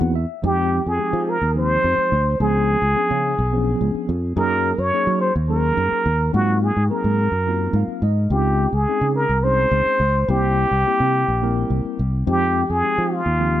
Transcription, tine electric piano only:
0.00 0.14 E3 medium
0.00 0.14 A#3 medium
0.00 0.14 C4 medium
0.00 0.14 D#4 medium
0.00 0.14 F#4 medium
0.00 0.12 F#5 medium
0.15 0.41 E5 medium
0.43 0.80 F3 medium
0.43 0.80 G#3 medium
0.43 0.80 C4 medium
0.43 0.80 D#4 medium
0.43 0.80 G4 medium
0.99 1.36 F3 medium
0.99 1.36 G#3 soft
0.99 1.36 C4 soft
0.99 1.36 D#4 soft
0.99 1.37 G4 medium
1.56 2.11 F3 medium
1.56 2.11 G#3 soft
1.56 2.11 C4 soft
1.56 2.11 D#4 soft
1.56 2.11 G4 medium
2.40 2.77 F3 medium
2.40 2.77 B3 medium
2.40 2.77 C#4 medium
2.40 2.77 D4 medium
2.40 2.77 G#4 medium
2.96 3.33 F3 medium
2.96 3.33 B3 medium
2.96 3.33 C#4 medium
2.96 3.33 D4 soft
2.96 3.33 G#4 medium
3.53 4.08 F3 medium
3.53 4.08 B3 medium
3.53 4.08 C#4 medium
3.53 4.08 D4 medium
3.53 4.08 G#4 medium
4.36 4.73 F#3 medium
4.36 4.74 A#3 medium
4.36 4.74 C#4 medium
4.36 4.74 D#4 medium
4.36 4.74 G#4 medium
4.93 5.30 F#3 medium
4.93 5.30 A#3 medium
4.93 5.30 C#4 medium
4.93 5.30 D#4 medium
4.93 5.31 G#4 medium
5.49 6.05 F#3 medium
5.49 6.05 A#3 medium
5.49 6.05 C#4 soft
5.49 6.05 D#4 medium
5.49 6.05 G#4 medium
6.33 6.71 F#3 medium
6.33 6.71 A#3 medium
6.33 6.71 C4 medium
6.33 6.71 D#4 medium
6.33 6.71 F4 medium
6.90 7.27 F#3 medium
6.90 7.27 A#3 soft
6.90 7.28 C4 medium
6.90 7.28 D#4 medium
6.90 7.28 G#4 medium
7.46 8.02 F#3 soft
7.46 8.02 A#3 soft
7.46 8.02 C4 soft
7.46 8.02 D#4 soft
7.46 8.03 F4 medium
7.76 8.02 F5 medium
8.03 8.30 D#5 medium
8.31 8.68 G#3 medium
8.31 8.69 C4 medium
8.31 8.69 C#4 medium
8.31 8.69 D#4 medium
8.31 8.69 F4 medium
8.88 9.25 G#3 medium
8.88 9.25 C4 medium
8.88 9.25 C#4 soft
8.88 9.25 D#4 medium
8.88 9.26 G#4 medium
9.44 9.99 G#3 medium
9.44 10.00 C4 soft
9.44 10.00 C#4 medium
9.44 10.00 D#4 soft
9.44 10.00 G#4 medium
10.30 10.66 G3 medium
10.30 10.66 A#3 medium
10.30 10.67 C4 medium
10.30 10.67 E4 medium
10.30 10.67 G4 medium
10.87 11.23 G3 medium
10.87 11.23 A#3 medium
10.87 11.23 C4 medium
10.87 11.23 E4 medium
10.87 11.24 G4 medium
11.42 11.98 G3 medium
11.42 11.98 A#3 medium
11.42 11.98 C4 medium
11.42 11.98 E4 medium
11.42 11.98 A#4 medium
12.26 12.64 F3 medium
12.26 12.64 G#3 medium
12.26 12.64 C4 medium
12.26 12.64 D#4 medium
12.26 12.64 G4 medium
12.83 13.20 F3 medium
12.83 13.20 G#3 medium
12.83 13.20 C4 medium
12.83 13.20 D#4 medium
12.83 13.21 G4 medium
13.39 13.60 F3 medium
13.39 13.60 G#3 soft
13.39 13.60 C4 medium
13.39 13.60 D#4 medium
13.39 13.60 G4 medium

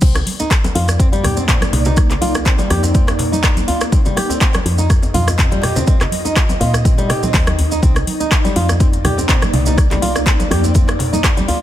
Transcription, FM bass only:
0.02 0.23 C2 loud
0.75 1.70 F2 medium
1.73 2.68 C2 medium
2.71 3.65 F2 loud
4.65 5.11 F2 loud
5.14 6.58 F2 medium
6.61 7.33 A#2 medium
7.34 7.80 D#2 medium
7.83 8.03 C2 loud
8.56 9.51 F2 loud
9.53 10.48 C2 loud
10.51 11.45 F2 loud

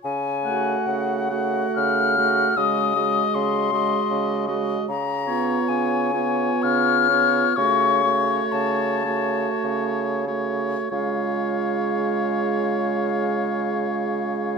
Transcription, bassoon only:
0.04 0.77 C#3 soft
0.87 1.66 C#3 soft
1.76 2.48 C#3 soft
2.57 3.25 C#3 soft
3.35 4.02 C#3 soft
4.11 4.79 C#3 soft
4.89 5.59 C#3 medium
5.69 6.52 C#3 medium
6.64 7.46 C#3 medium
7.58 8.42 C#3 medium
8.53 9.50 C#3 soft
9.64 10.78 C#3 soft
10.92 14.57 C#3 soft

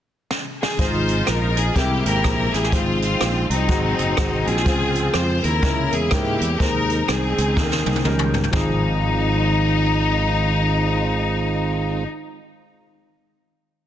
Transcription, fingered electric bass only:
0.79 1.20 G#1 medium
1.28 1.69 A#1 medium
1.76 2.01 C2 medium
2.05 2.25 G#1 medium
2.25 2.50 A#1 medium
2.54 2.70 A1 medium
3.22 3.46 A#1 medium
3.50 3.66 C2 medium
3.69 3.94 G#1 medium
3.99 4.16 F#1 medium
4.18 4.43 G#1 medium
4.47 4.66 A#1 medium
4.66 5.07 C#2 medium
5.14 5.39 F2 medium
5.44 5.63 D#2 medium
5.63 5.88 C#2 medium
5.93 6.09 E2 medium
6.12 6.36 G#2 medium
6.41 6.57 E2 medium
6.60 7.01 D#2 medium
7.09 7.33 C2 medium
7.38 7.54 C#2 medium
7.57 7.81 D#2 medium
7.86 8.02 C2 medium
8.06 8.47 C#2 medium
8.53 12.04 G#1 medium

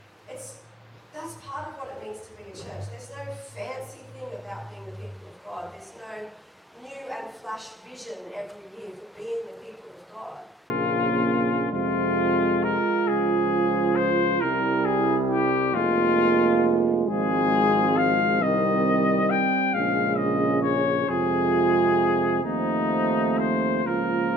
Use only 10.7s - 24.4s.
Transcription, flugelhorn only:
10.70 11.71 F4 medium
11.72 12.65 F4 loud
12.64 13.09 A#4 medium
13.08 13.97 G#4 medium
13.96 14.42 C5 medium
14.40 14.87 A#4 medium
14.85 15.16 G#4 medium
15.29 15.76 G4 medium
15.74 16.81 F4 loud
17.08 17.98 G#4 loud
17.97 18.44 F5 loud
18.42 19.32 D#5 medium
19.30 19.75 G5 medium
19.73 20.18 F5 medium
20.17 20.62 D#5 medium
20.62 21.10 C#5 medium
21.09 22.43 G#4 loud
22.44 23.40 D#4 medium
23.38 23.88 C5 medium
23.86 24.37 A#4 medium

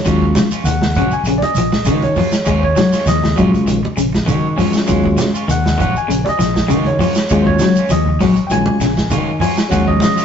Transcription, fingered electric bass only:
0.05 0.33 D#2 medium
0.51 muted fingered electric bass stroke soft
0.64 0.92 D#2 medium
0.96 1.11 A#1 medium
1.23 1.39 A#1 medium
1.55 1.88 A#1 medium
1.86 2.14 D#3 medium
2.46 2.74 D#2 medium
2.92 muted fingered electric bass stroke soft
3.06 3.34 D#2 medium
3.38 3.52 A#1 medium
3.65 3.81 A#1 medium
3.97 4.29 A#1 medium
4.28 4.55 D#3 medium
4.89 5.16 D#2 medium
5.35 muted fingered electric bass stroke soft
5.48 5.76 D#2 loud
5.80 5.94 A#1 medium
6.09 6.24 A#1 medium
6.39 6.71 A#1 medium
6.70 6.97 D#3 medium
7.31 7.58 D#2 medium
7.76 muted fingered electric bass stroke soft
7.90 8.17 D#2 medium
8.21 8.35 A#1 medium
8.50 8.65 A#1 medium
8.80 9.13 A#1 medium
9.11 9.38 D#3 medium
9.71 9.98 D#2 medium
10.16 muted fingered electric bass stroke soft

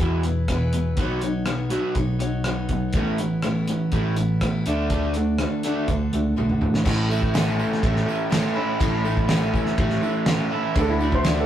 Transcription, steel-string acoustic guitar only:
0.00 0.25 B3 medium
0.00 0.26 E4 medium
0.00 0.25 G#4 medium
0.00 0.23 B4 medium
0.25 0.51 E4 soft
0.25 0.50 G#4 soft
0.25 0.49 B4 soft
0.51 0.99 E3 medium
0.51 0.98 B3 medium
0.51 1.00 E4 medium
0.51 1.00 G#4 medium
0.51 1.01 B4 medium
0.99 1.23 B3 medium
0.99 1.24 D#4 medium
0.99 1.24 F#4 medium
0.99 1.22 C#5 medium
1.23 1.45 D#4 soft
1.23 1.46 F#4 soft
1.23 1.47 C#5 medium
1.45 1.71 B3 medium
1.45 1.71 D#4 medium
1.45 1.70 F#4 medium
1.45 1.69 C#5 medium
1.70 1.95 D#4 soft
1.70 1.96 F#4 soft
1.70 1.96 C#5 medium
1.95 2.20 B3 medium
1.95 2.21 D#4 medium
1.95 2.22 F#4 medium
1.95 2.20 C#5 medium
2.21 2.45 D#4 soft
2.21 2.46 F#4 soft
2.21 2.46 C#5 medium
2.46 2.95 B3 medium
2.46 2.95 D#4 medium
2.46 2.95 F#4 medium
2.46 2.96 C#5 medium
2.94 3.19 A2 medium
2.94 3.19 A3 medium
2.94 3.19 B3 medium
2.94 3.20 C#4 medium
2.94 3.18 E4 medium
3.19 3.43 B3 medium
3.19 3.43 C#4 soft
3.19 3.43 E4 soft
3.42 3.67 A2 medium
3.42 3.68 A3 medium
3.42 3.68 B3 medium
3.42 3.68 C#4 medium
3.42 3.66 E4 medium
3.67 3.93 B3 soft
3.67 3.92 C#4 soft
3.67 3.92 E4 medium
3.92 4.17 A3 medium
3.92 4.17 B3 medium
3.92 4.17 C#4 medium
3.92 4.15 E4 medium
4.16 4.42 B3 medium
4.16 4.41 E4 soft
4.20 4.41 C#4 soft
4.41 4.65 A2 medium
4.41 4.66 A3 medium
4.41 4.67 B3 medium
4.41 4.66 C#4 medium
4.41 4.66 E4 medium
4.67 5.16 D3 soft
4.67 5.16 D4 soft
4.67 5.15 F#4 medium
4.67 5.14 A4 medium
5.15 5.38 D4 soft
5.15 5.39 F#4 soft
5.15 5.39 A4 medium
5.39 5.63 D3 medium
5.39 5.64 D4 medium
5.39 5.64 F#4 medium
5.39 5.62 A4 medium
5.63 5.88 D4 soft
5.63 5.89 F#4 soft
5.63 5.88 A4 soft
5.88 6.12 D3 medium
5.88 6.13 D4 medium
5.88 6.13 F#4 medium
5.88 6.10 A4 medium
6.12 6.37 F#4 soft
6.12 6.36 A4 soft
6.16 6.36 D4 soft
6.36 6.85 D3 medium
6.36 6.85 D4 medium
6.36 6.86 F#4 medium
6.36 6.85 A4 medium
6.85 7.10 A2 medium
6.85 7.10 A3 medium
6.85 7.10 C#4 medium
6.85 7.10 E4 medium
6.85 7.08 A4 medium
7.09 7.33 C#4 medium
7.09 7.34 E4 medium
7.09 7.34 A4 medium
7.34 7.83 A2 medium
7.34 7.82 A3 medium
7.34 7.83 C#4 medium
7.34 7.84 E4 loud
7.34 7.85 A4 loud
7.82 8.07 A3 medium
7.82 8.08 C#4 medium
7.82 8.07 E4 medium
7.82 8.05 A4 medium
8.06 8.30 C#4 soft
8.06 8.31 E4 soft
8.06 8.31 A4 medium
8.30 8.55 A2 medium
8.30 8.56 A3 medium
8.30 8.56 C#4 medium
8.30 8.55 E4 medium
8.30 8.53 A4 loud
8.54 8.80 C#4 soft
8.54 8.80 E4 medium
8.54 8.79 A4 medium
8.79 9.04 A2 medium
8.79 9.05 A3 medium
8.79 9.05 C#4 medium
8.79 9.05 E4 loud
8.79 9.03 A4 loud
9.04 9.28 C#4 medium
9.04 9.28 E4 medium
9.04 9.29 A4 medium
9.28 9.77 A2 medium
9.28 9.76 A3 medium
9.28 9.77 C#4 medium
9.28 9.79 E4 medium
9.28 9.80 A4 medium
9.77 10.02 A3 medium
9.77 10.03 C#4 medium
9.77 10.02 E4 medium
9.77 10.00 A4 medium
10.01 10.26 C#4 medium
10.01 10.27 E4 medium
10.01 10.26 A4 medium
10.26 10.51 A2 medium
10.26 10.51 A3 medium
10.26 10.51 C#4 medium
10.26 10.52 E4 medium
10.26 10.50 A4 medium
10.51 10.76 C#4 soft
10.51 10.76 E4 medium
10.51 10.76 A4 medium
10.74 10.99 D3 medium
10.74 11.00 A3 loud
10.74 11.00 D4 loud
10.74 10.98 E4 medium
10.74 11.00 F#4 loud
10.99 11.24 D4 medium
10.99 11.24 E4 medium
10.99 11.24 F#4 medium
11.23 11.46 D3 medium
11.23 11.46 A3 loud
11.23 11.46 D4 medium
11.23 11.46 E4 loud
11.23 11.46 F#4 loud

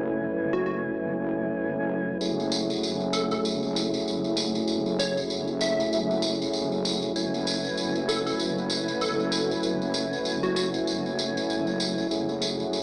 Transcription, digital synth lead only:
0.53 0.61 F#4 medium
0.66 0.78 F#4 medium
3.13 3.25 A4 medium
3.31 3.40 A4 medium
4.99 5.19 C#5 medium
5.61 6.23 E5 medium
8.09 8.20 A4 medium
8.26 8.35 A4 medium
9.01 9.63 A4 medium
10.43 10.51 F#4 medium
10.56 10.68 F#4 medium

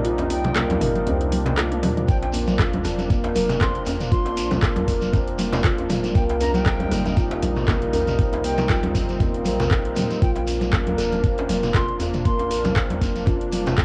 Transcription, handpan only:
0.05 0.18 F4 medium
0.30 0.38 C4 medium
0.56 0.69 A#3 loud
0.81 0.89 A#4 medium
1.07 1.14 C4 loud
1.32 1.45 A#3 medium
1.57 1.71 F4 medium
1.83 1.91 C4 medium
2.08 2.16 C4 loud
2.34 2.47 A#3 medium
2.59 2.73 F4 medium
2.85 2.92 C4 medium
3.10 3.23 A#3 loud
3.35 3.43 A#4 medium
3.61 3.69 C4 loud
3.86 3.99 A#3 medium
4.12 4.25 F4 medium
4.37 4.45 C4 medium
4.63 4.75 A#3 loud
4.88 4.96 A#4 medium
5.13 5.21 C4 loud
5.39 5.52 A#3 medium
5.64 5.78 F4 medium
5.90 5.97 C4 medium
6.15 6.28 A#3 loud
6.41 6.48 A#4 medium
6.66 6.74 C4 loud
6.92 7.04 A#3 medium
7.17 7.30 F4 medium
7.42 7.50 C4 medium
7.68 7.80 A#3 loud
7.93 8.01 A#4 medium
8.19 8.26 C4 loud
8.44 8.57 A#3 medium
8.70 8.83 F4 medium
8.95 9.03 C4 medium
9.21 9.33 A#3 loud
9.46 9.53 A#4 medium
9.71 9.79 C4 loud
9.97 10.09 A#3 medium
10.22 10.35 F4 medium
10.47 10.55 C4 medium
10.73 10.85 A#3 loud
10.98 11.06 A#4 medium
11.23 11.31 C4 loud
11.49 11.62 A#3 medium
11.74 11.88 F4 medium
12.00 12.07 C4 medium
12.25 12.38 A#3 loud
12.51 12.58 A#4 medium
12.76 12.84 C4 loud
13.02 13.14 A#3 medium
13.27 13.40 F4 medium
13.53 13.60 C4 medium
13.78 13.85 A#3 loud

